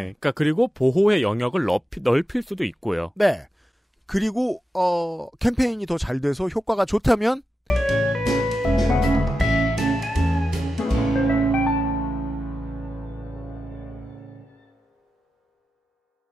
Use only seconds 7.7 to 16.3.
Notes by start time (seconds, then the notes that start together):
7.76 C#5, ride
7.89 A1 C#3 E3 A3 C#4 G#4, kick, ride
8.15 B4
8.25 C#3 E3 A3 C#4 G#4, kick, snare, hi-hat pedal, ride
8.51 ride
8.64 E1 C#3 E3 A3 C#4 G#4 E5
8.77 snare
8.89 A3 B3 C#4 E4 G#4 F#5, mid tom
9.02 C#3 E3 A3 C#4 G#4 E5, hi-hat pedal, mid tom
9.15 mid tom
9.27 mid tom
9.39 A1 C#3 E3 A3 C#4 G#4 E5, kick, crash
9.77 C#3 E3 A3 C#4 G#4 A5, kick, hi-hat pedal, ride
10.02 A5, ride
10.15 E2 C#3 E3 A3 C#4 G#4, kick, ride
10.37 G#5
10.52 C#3 E3 A3 C#4 G#4, kick, hi-hat pedal, ride
10.78 A3 B3 C#4 G#4, ride
10.85 A2 A3
10.89 A1 A2 C#3 E3 A3 B3 C#4, kick, crash
10.94 G#3 C#4
11.16 C5, cymbal swell
11.29 E5
11.54 G5
11.67 A5